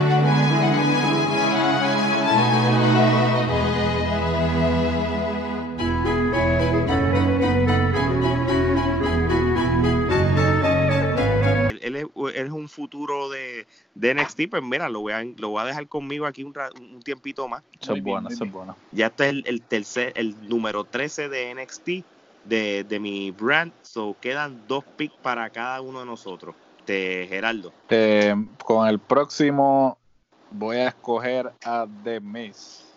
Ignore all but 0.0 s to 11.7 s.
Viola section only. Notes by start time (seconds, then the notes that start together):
Already playing: A3 F#4
0.23 G#3 B3
0.49 E3 G#3
0.76 G#3 B3
1.02 E3 G#3
1.28 G#3 C#4
1.83 G#3 C#4
2.37 A3 D#4
3.50 G#3 B3
4.07 G#3 B3
5.79 E4
6.06 E4
6.34 E4
6.62 E4
6.88 D#4
7.15 D#4
7.42 D#4
7.68 D#4
7.95 E4
8.23 E4
8.49 E4
8.76 E4
9.03 E4
9.30 E4
9.57 E4
9.84 E4
10.09 C#4
10.36 C#4
10.62 C#4
10.90 C#4
11.17 C#4
11.45 C#4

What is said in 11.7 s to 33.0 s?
él es, es un futuro de, de, NXT, pues mira, lo voy a, lo voy a dejar conmigo aquí un, un tiempito más. Eso es bueno, eso es bueno. Ya está el, el tercer, el número 13 de NXT de, de mi brand. So quedan dos picks para cada uno de nosotros. De Geraldo. Eh, con el próximo voy a escoger a The Miz.